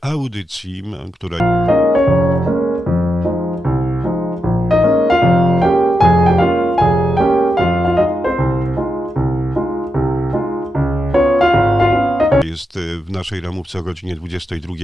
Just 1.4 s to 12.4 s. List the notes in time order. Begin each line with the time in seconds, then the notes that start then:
Already playing: A#1 F4 F5
1.67 G#3 A#3 C#4 D#4 D#5
1.95 C#4 C#5
2.07 F1
2.46 G#3 A#3 C#4
2.86 F2
3.24 F3 G#3 D#4
3.65 C2
4.04 F3 G#3 D#4
4.43 A#1
4.71 D#4 D#5
4.83 G#3 A#3 C#4
5.10 F4 F5
5.22 F1 F2
5.61 G#3 A#3 C#4 G4 G5
6.00 F1 F2 G#4 G#5
6.26 G4 G5
6.38 G#3 A#3 C#4 F4 F5
6.78 F1 G#4 G#5
7.17 G#3 A#3 C#4 G4 G5
7.57 F2 F4 F5
7.85 F4 F5
7.97 G#3 D#4 F4 D#5
8.24 C4 C5
8.38 C2
8.77 G#3 D#4 F4
9.16 C2
9.56 G#3 D#4 F4
9.94 C2 C3
10.33 G#3 D#4 F4
10.75 C#2
11.13 B3 C#4 F4 C#5
11.41 F4 F5
11.54 G#1
11.80 F4 F5
11.92 B3 C#4 F4
12.20 D#4 D#5
12.31 C2 C#4 C#5